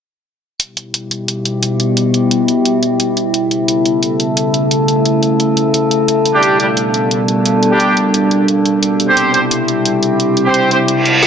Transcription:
0.60 B2 G3 E4 G4, closed hi-hat
0.77 closed hi-hat
0.94 closed hi-hat
1.11 closed hi-hat
1.28 closed hi-hat
1.45 closed hi-hat
1.63 closed hi-hat
1.80 closed hi-hat
1.97 closed hi-hat
2.14 closed hi-hat
2.31 closed hi-hat
2.48 closed hi-hat
2.65 closed hi-hat
2.83 closed hi-hat
3.00 closed hi-hat
3.17 closed hi-hat
3.34 C#3 A3 A4, closed hi-hat
3.51 closed hi-hat
3.68 closed hi-hat
3.85 closed hi-hat
4.03 closed hi-hat
4.20 closed hi-hat
4.37 closed hi-hat
4.54 closed hi-hat
4.71 closed hi-hat
4.88 closed hi-hat
5.06 closed hi-hat
5.23 closed hi-hat
5.40 closed hi-hat
5.57 closed hi-hat
5.74 closed hi-hat
5.91 closed hi-hat
6.08 B2 G3 D4, closed hi-hat
6.26 closed hi-hat
6.34 G3 D4 G4
6.43 closed hi-hat
6.60 G3 D4 G4, closed hi-hat
6.77 closed hi-hat
6.94 closed hi-hat
7.11 closed hi-hat
7.28 closed hi-hat
7.46 closed hi-hat
7.63 closed hi-hat
7.71 G3 D4 G4
7.80 closed hi-hat
7.97 closed hi-hat
8.14 closed hi-hat
8.31 closed hi-hat
8.48 closed hi-hat
8.66 closed hi-hat
8.83 C3 E4 G4, closed hi-hat
9.00 closed hi-hat
9.08 C4 G4 C5
9.17 closed hi-hat
9.34 C4 G4 C5, closed hi-hat
9.51 closed hi-hat
9.68 closed hi-hat
9.86 closed hi-hat
10.03 closed hi-hat
10.20 closed hi-hat
10.37 closed hi-hat
10.45 C4 G4 C5
10.54 closed hi-hat
10.71 C4 G4 C5, closed hi-hat
10.88 closed hi-hat, reverse cymbal
11.06 closed hi-hat
11.23 snare, closed hi-hat

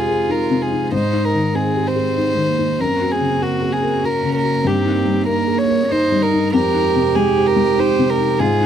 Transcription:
Already playing: F2 C3 G#3 D#4 F4 G4 G#4 C5
0.09 G#4
0.29 D#4 A#4
0.50 C3
0.62 G#4
0.72 D#4
0.92 G#2 D#4 C5
1.13 D#4
1.25 A#4
1.34 D#3
1.54 C4 G#4
1.75 G4
1.87 C5
1.96 G#4
2.17 D#4
2.33 D#3 G#3
2.48 A#3
2.59 D#4
2.78 F#2 A#3 C4 F#4 A#4
3.01 F#4
3.11 G#4
3.20 C#3
3.40 F#4 A#4
3.62 G#4
3.73 G#4
3.83 A#4
4.03 C#4 F#4 A#4
4.23 C#3
4.35 A#4
4.43 F#4
4.62 G2 C4 D#4
4.67 G4
4.85 D#4
5.05 G3
5.26 A#3 A#4
5.47 G#4
5.58 C#5
5.69 A#4
5.90 D#4 C5
6.12 G3
6.22 A#4
6.33 D#4
6.51 F2 G#3 G4 A#4 C5
6.74 D#4
6.95 C3
7.15 G#3 G#4
7.36 G4
7.47 A#4
7.56 G#3
7.78 D#4 C5
7.99 C3
8.10 A#4
8.18 D#4
8.39 G#2 F4 G#4
8.60 D#4

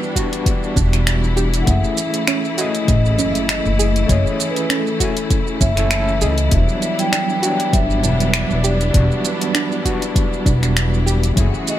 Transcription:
Already playing: E3 G3 B3 D4 E4 F#4 B4
0.03 shaker
0.13 G3 B3 F#4, kick, closed hi-hat, shaker
0.17 D4 F#4
0.33 closed hi-hat, shaker
0.46 kick, closed hi-hat, shaker
0.63 shaker
0.76 E1 D4, kick, closed hi-hat, shaker
0.93 finger snap, closed hi-hat, shaker
1.07 finger snap, closed hi-hat, shaker
1.24 shaker
1.37 G4, closed hi-hat, shaker
1.54 closed hi-hat, shaker
1.62 A3 F#5
1.66 F#1 A3 C#4 E4 E5, kick, closed hi-hat, shaker
1.70 G#4
1.84 shaker
1.97 closed hi-hat, shaker
2.14 closed hi-hat, shaker
2.27 C#4, finger snap, closed hi-hat, shaker
2.45 shaker
2.54 A3 C#4 F#4, closed hi-hat
2.58 E4 G#4 D#5, shaker
2.75 closed hi-hat, shaker
2.88 A1 D#5, kick, closed hi-hat, shaker
3.06 shaker
3.18 F#1 C#4, closed hi-hat, shaker
3.29 E5
3.35 closed hi-hat, shaker
3.49 D#5, finger snap, closed hi-hat, shaker
3.65 F#1, shaker
3.79 G#4, closed hi-hat, shaker
3.96 closed hi-hat, shaker
4.04 A3 C#4 D#5
4.09 F#1 E4 G#4 C#5, kick, closed hi-hat, shaker
4.27 shaker
4.40 closed hi-hat, shaker
4.50 B4
4.56 closed hi-hat, shaker
4.70 C#4 A4, finger snap, closed hi-hat, shaker
4.87 shaker
4.97 A3 C#4 F#4, kick, closed hi-hat
5.01 E4 G#5, shaker
5.17 closed hi-hat, shaker
5.30 kick, closed hi-hat, shaker
5.47 shaker
5.61 F#1 C#4 E5, kick, closed hi-hat, shaker
5.76 A3 C#4 E4 A4, finger snap, closed hi-hat, shaker
5.90 A3 C#4 E4 A4, finger snap, closed hi-hat, shaker
6.08 shaker
6.21 C#2 G#4 D#5, closed hi-hat, shaker
6.38 closed hi-hat, shaker
6.49 E1 G3 B3 D4 E5, kick, closed hi-hat, shaker
6.53 F#3 D4
6.69 shaker
6.82 closed hi-hat, shaker
6.99 G5, closed hi-hat, shaker
7.12 D4, finger snap, closed hi-hat, shaker
7.30 shaker
7.40 G3 B3 F#4 G5, closed hi-hat, shaker
7.44 F#3 D4
7.60 closed hi-hat, shaker
7.73 G1 E5, kick, closed hi-hat, shaker
7.91 shaker
8.03 E1 D4, closed hi-hat, shaker
8.20 closed hi-hat, shaker
8.34 finger snap, closed hi-hat, shaker
8.51 E1, shaker
8.64 G4 D5, closed hi-hat, shaker
8.81 closed hi-hat, shaker
8.90 E1 G3 B3, kick, closed hi-hat
8.95 D4 F#4, shaker
9.11 shaker
9.25 closed hi-hat, shaker
9.41 closed hi-hat, shaker
9.55 D4, finger snap, closed hi-hat, shaker
9.72 shaker
9.81 G3 B3 F#4, kick
9.86 D4 F#4, closed hi-hat, shaker
10.02 closed hi-hat, shaker
10.16 kick, closed hi-hat, shaker
10.33 shaker
10.46 E1 D4, kick, closed hi-hat, shaker
10.63 finger snap, closed hi-hat, shaker
10.77 finger snap, closed hi-hat, shaker
10.94 shaker
11.06 G4, closed hi-hat, shaker
11.23 closed hi-hat, shaker
11.33 F#1 E3 A3 C#4 F#4 G#4, kick, closed hi-hat
11.37 E4 G#4, shaker
11.54 shaker
11.67 D#5, closed hi-hat, shaker

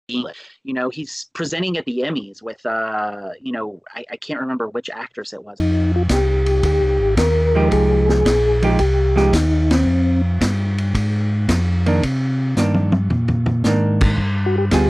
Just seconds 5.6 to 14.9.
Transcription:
Already playing: F2 D#4
5.96 F4
6.09 C2 G4, kick, snare, hi-hat pedal, ride
6.46 ride
6.63 D2 G4, kick, ride
6.81 C2
7.00 G#1
7.17 D#2 A#4, kick, snare, hi-hat pedal, ride
7.55 F3 G#3 D#4 G4
7.71 C2 G#4, kick, ride
8.09 G#4, snare
8.25 A#1, kick, snare, hi-hat pedal, ride
8.62 F3 G#3 D#4 G4, ride
8.79 C2 G4, kick, ride
9.16 F3 G#3 D#4 G4, snare
9.33 D#2 D#4, kick, snare, hi-hat pedal, ride
9.71 C4, snare, ride
9.86 F2
10.41 G2, kick, snare, hi-hat pedal, ride
10.78 ride
10.94 G#2, kick, ride
11.48 F2, kick, snare, hi-hat pedal, ride
11.86 D#3 A#3 D4, ride
12.03 C3, kick, ride
12.56 G2 D#3 A#3 D4, snare, hi-hat pedal
12.74 high tom
12.92 high tom
13.10 A#2, floor tom
13.28 floor tom
13.46 floor tom
13.64 G#2 D#3 A#3 D4, snare, hi-hat pedal
14.01 kick, crash
14.17 G2, kick
14.46 F#4
14.58 G4
14.71 D2 G3 B3 F4 G4 G#4, kick, snare, hi-hat pedal, ride

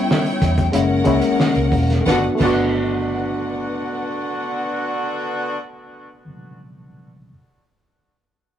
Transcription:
Already playing: G3 B3 C#4 E4 C#5 G5
0.11 snare
0.26 closed hi-hat
0.42 E2, kick, closed hi-hat
0.58 kick, closed hi-hat
0.72 F#1 G#3 A#3 C#4 E4 A#4 F#5, closed hi-hat
1.04 C#2 G#3 A#3 C#4 E4, kick, closed hi-hat
1.21 closed hi-hat
1.40 snare
1.55 C#2, closed hi-hat
1.72 E1, kick, open hi-hat
1.90 snare, closed hi-hat
2.01 A3 B3
2.06 G1 D3 B3 D4 F#4 B4 F#5, kick, snare
2.12 F#4
2.35 A3 B3
2.39 G1 D3 B3 D4 F#4 B4 F#5, kick, crash
2.46 F#4

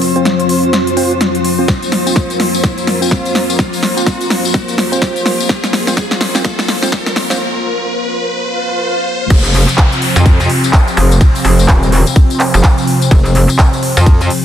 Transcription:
Already playing: F2 F3 C4 F4 C5 C6, riser
0.02 open hi-hat
0.16 C4 F4 C5, closed hi-hat
0.25 snare, closed hi-hat
0.40 closed hi-hat
0.49 open hi-hat
0.63 closed hi-hat
0.73 snare, closed hi-hat
0.87 closed hi-hat
0.97 C4 F4 C5, open hi-hat
1.11 closed hi-hat
1.21 snare, closed hi-hat
1.35 closed hi-hat
1.45 open hi-hat
1.59 C4 F4 C5
1.68 A#3, kick, snare, closed hi-hat, tambourine
1.82 closed hi-hat, tambourine
1.92 snare, open hi-hat
2.06 C4 F4 C5, closed hi-hat, tambourine
2.16 kick, snare, closed hi-hat
2.30 closed hi-hat, tambourine
2.40 snare, open hi-hat
2.54 tambourine
2.64 kick, snare, closed hi-hat, tambourine
2.78 closed hi-hat, tambourine
2.87 snare, open hi-hat
3.01 C4 F4 C5, tambourine
3.11 kick, snare, closed hi-hat
3.25 closed hi-hat, tambourine
3.35 snare, open hi-hat
3.50 tambourine
3.59 kick, snare, closed hi-hat, tambourine
3.73 open hi-hat, tambourine
3.83 snare, open hi-hat
3.97 C4 F4 C5, closed hi-hat, tambourine
4.06 kick, snare, closed hi-hat, tambourine
4.21 closed hi-hat, tambourine
4.30 snare, open hi-hat
4.45 closed hi-hat, tambourine
4.54 kick, snare, closed hi-hat
4.68 closed hi-hat, tambourine
4.78 snare, open hi-hat
4.92 C4 F4 C5, closed hi-hat, tambourine
5.02 kick, snare, closed hi-hat, tambourine
5.16 closed hi-hat, tambourine
5.26 snare, open hi-hat
5.40 tambourine
5.49 kick, snare, closed hi-hat, tambourine
5.64 snare, closed hi-hat, tambourine
5.73 snare, open hi-hat
5.87 C4 F4 C5, snare, tambourine
5.97 kick, snare, closed hi-hat, tambourine
6.11 snare, closed hi-hat, tambourine
6.21 snare, open hi-hat
6.35 C4 F4 C5, snare, tambourine
6.45 kick, snare, closed hi-hat, tambourine
6.59 snare, closed hi-hat, tambourine
6.68 snare, open hi-hat
6.83 C4 F4 C5, snare, tambourine
6.92 kick, snare, closed hi-hat
7.06 snare, closed hi-hat, tambourine
7.16 snare, open hi-hat
7.30 C4 F4 C5, snare, tambourine
8.35 swell
9.30 F1 C3 F3 C4, kick, closed hi-hat, crash, ride, tambourine, downlifter
9.45 closed hi-hat, tambourine
9.54 open hi-hat
9.68 closed hi-hat, tambourine
9.78 kick, clap, closed hi-hat, ride
9.92 closed hi-hat, tambourine
10.02 open hi-hat
10.16 F2, closed hi-hat, tambourine
10.26 kick, closed hi-hat, ride, tambourine
10.40 closed hi-hat, tambourine
10.50 open hi-hat
10.64 closed hi-hat, tambourine
10.73 kick, clap, closed hi-hat, ride
10.88 closed hi-hat, tambourine
10.97 F1, open hi-hat
11.11 closed hi-hat, tambourine
11.21 kick, closed hi-hat, ride, tambourine
11.35 open hi-hat, tambourine
11.45 F1, open hi-hat
11.59 closed hi-hat, tambourine
11.68 D#1, kick, clap, closed hi-hat, ride
11.83 closed hi-hat, tambourine
11.92 open hi-hat
12.07 closed hi-hat, tambourine
12.16 kick, closed hi-hat, ride, tambourine
12.30 closed hi-hat, tambourine
12.40 clap, open hi-hat
12.54 F1, closed hi-hat, tambourine
12.64 kick, clap, closed hi-hat, ride
12.78 closed hi-hat, tambourine
12.87 open hi-hat
13.02 closed hi-hat, tambourine
13.11 F1, kick, closed hi-hat, ride, tambourine
13.25 closed hi-hat, tambourine
13.35 open hi-hat
13.49 closed hi-hat, tambourine
13.59 kick, clap, closed hi-hat, ride
13.73 closed hi-hat, tambourine
13.83 open hi-hat
13.97 F2, closed hi-hat, tambourine
14.06 kick, closed hi-hat, ride, tambourine
14.21 closed hi-hat, tambourine
14.30 open hi-hat

